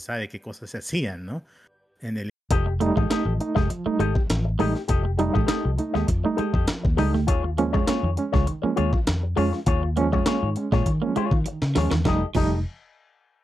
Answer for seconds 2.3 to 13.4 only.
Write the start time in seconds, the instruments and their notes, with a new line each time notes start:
2.51 fingered electric bass F1, reed electric piano F3, clean electric guitar G4 A4 D#5, kick, closed hi-hat
2.67 muted clean electric guitar stroke
2.80 reed electric piano G3 A3 D#4, clean electric guitar A3, muted clean electric guitar stroke, closed hi-hat
2.96 fingered electric bass A1, clean electric guitar G#3 G4 A4 D#5, kick
3.10 clean electric guitar A3 G4 A4 D#5, reed electric piano A3 D#4, snare, closed hi-hat
3.25 fingered electric bass A1, reed electric piano F3, muted clean electric guitar stroke
3.40 reed electric piano A3 D#4, muted clean electric guitar stroke, closed hi-hat
3.55 fingered electric bass F1, clean electric guitar G#3 G4 A4 D#5, kick, snare
3.70 reed electric piano F3, muted clean electric guitar stroke, closed hi-hat
3.86 reed electric piano G3 A3 D#4, clean electric guitar A3, muted fingered electric bass stroke, muted clean electric guitar stroke
3.99 fingered electric bass G#1, clean electric guitar G#3 G4 A4 D#5, reed electric piano A3 D#4, closed hi-hat
4.15 muted clean electric guitar stroke, kick
4.30 fingered electric bass A1, reed electric piano F3, muted clean electric guitar stroke, snare, closed hi-hat
4.45 muted clean electric guitar stroke
4.59 fingered electric bass A1, reed electric piano G3 A3 D#4, clean electric guitar G#3 G4 A4 D#5, open hi-hat
4.75 reed electric piano A3 D#4, muted clean electric guitar stroke, snare
4.88 fingered electric bass F1, reed electric piano F3, clean electric guitar G4 A4 D#5, kick, closed hi-hat
5.03 muted clean electric guitar stroke
5.17 reed electric piano G3 A3 D#4, clean electric guitar A3, muted clean electric guitar stroke, closed hi-hat
5.33 fingered electric bass A1, clean electric guitar G#3 G4 A4 D#5, reed electric piano A3 D#4, kick
5.47 reed electric piano A3 D#4, clean electric guitar A3 G4 A4 D#5, muted fingered electric bass stroke, snare, closed hi-hat
5.65 fingered electric bass C2, reed electric piano F3, muted clean electric guitar stroke
5.78 reed electric piano A3 D#4, muted clean electric guitar stroke, closed hi-hat
5.94 fingered electric bass D#2, clean electric guitar G#3 G4 A4 D#5, snare
6.07 fingered electric bass F2, reed electric piano F3, muted clean electric guitar stroke, kick, closed hi-hat
6.24 reed electric piano G3 A3 D#4, clean electric guitar A3, muted clean electric guitar stroke
6.37 clean electric guitar G#3 G4 A4 D#5, reed electric piano A3 D#4, muted fingered electric bass stroke, closed hi-hat
6.53 fingered electric bass F2, clean electric guitar G4 A4 D#5, kick
6.67 reed electric piano F3, muted clean electric guitar stroke, snare, closed hi-hat
6.83 fingered electric bass D#2, muted clean electric guitar stroke, kick
6.97 fingered electric bass C#2, reed electric piano G3 A3 D#4, clean electric guitar G#3 G4 A4 D#5, open hi-hat
7.13 fingered electric bass D2, reed electric piano A3 D#4, clean electric guitar A3, muted clean electric guitar stroke, snare
7.27 fingered electric bass D#2, reed electric piano D#3, clean electric guitar F4 G#4 C#5, kick, closed hi-hat
7.43 muted clean electric guitar stroke
7.58 reed electric piano F3 G#3 C#4, clean electric guitar A#3, muted clean electric guitar stroke, closed hi-hat
7.73 fingered electric bass F2, clean electric guitar G#3 F4 G#4 C#5, reed electric piano G#3 C#4, kick
7.86 reed electric piano G#3 C#4, clean electric guitar A#3 F4 G#4 C#5, muted fingered electric bass stroke, snare, closed hi-hat
8.03 fingered electric bass F2, reed electric piano D#3, muted clean electric guitar stroke
8.17 reed electric piano G#3 C#4, muted clean electric guitar stroke, closed hi-hat
8.32 fingered electric bass C#2, clean electric guitar G#3 F4 G#4 C#5, kick, snare
8.47 reed electric piano D#3, muted clean electric guitar stroke, closed hi-hat
8.62 reed electric piano F3 G#3 C#4, clean electric guitar A#3, muted clean electric guitar stroke, muted fingered electric bass stroke
8.76 fingered electric bass D#2, clean electric guitar G#3 F4 G#4 C#5, reed electric piano G#3 C#4, closed hi-hat
8.93 muted clean electric guitar stroke, kick
9.07 fingered electric bass F2, reed electric piano D#3, muted clean electric guitar stroke, snare, closed hi-hat
9.23 muted clean electric guitar stroke
9.36 fingered electric bass F2, reed electric piano F3 G#3 C#4, clean electric guitar G#3 F4 G#4 C#5, open hi-hat
9.53 reed electric piano G#3 C#4, muted clean electric guitar stroke, snare
9.66 fingered electric bass D#2, reed electric piano D#3, clean electric guitar F4 G#4 C#5, kick, closed hi-hat
9.83 muted clean electric guitar stroke
9.96 reed electric piano F3 G#3 C#4, clean electric guitar A#3, muted clean electric guitar stroke, closed hi-hat
10.12 fingered electric bass F2, clean electric guitar G#3 F4 G#4 C#5, reed electric piano G#3 C#4, kick
10.26 reed electric piano G#3 C#4, clean electric guitar A#3 F4 G#4 C#5, muted fingered electric bass stroke, snare, closed hi-hat
10.43 fingered electric bass G#2, reed electric piano D#3, muted clean electric guitar stroke
10.56 reed electric piano G#3 C#4, muted clean electric guitar stroke, closed hi-hat
10.72 fingered electric bass A#2, clean electric guitar G#3 F4 G#4 C#5, kick, snare
10.86 fingered electric bass D#3, reed electric piano D#3, muted clean electric guitar stroke, kick, closed hi-hat
11.02 reed electric piano F3 G#3 C#4, clean electric guitar A#3, muted clean electric guitar stroke
11.16 clean electric guitar G#3 F4 G#4 C#5, muted fingered electric bass stroke, closed hi-hat
11.31 fingered electric bass D#3, muted clean electric guitar stroke, kick
11.46 reed electric piano D#3, muted clean electric guitar stroke, closed hi-hat
11.62 fingered electric bass C#3, snare
11.75 fingered electric bass D#2, clean electric guitar F3 F4 G#4 C#5, reed electric piano F3 G#3 C#4, snare, open hi-hat
11.91 fingered electric bass E2, clean electric guitar D#3, muted clean electric guitar stroke, snare
12.05 fingered electric bass F1, clean electric guitar F3 G4 A4 D#5, reed electric piano G3 A3 D#4, kick, snare
12.35 fingered electric bass F1, clean electric guitar F3 G4 A4 D#5, reed electric piano G3 A3 D#4, kick, crash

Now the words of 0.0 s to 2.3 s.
sabe qué cosas se hacían, ¿no? En el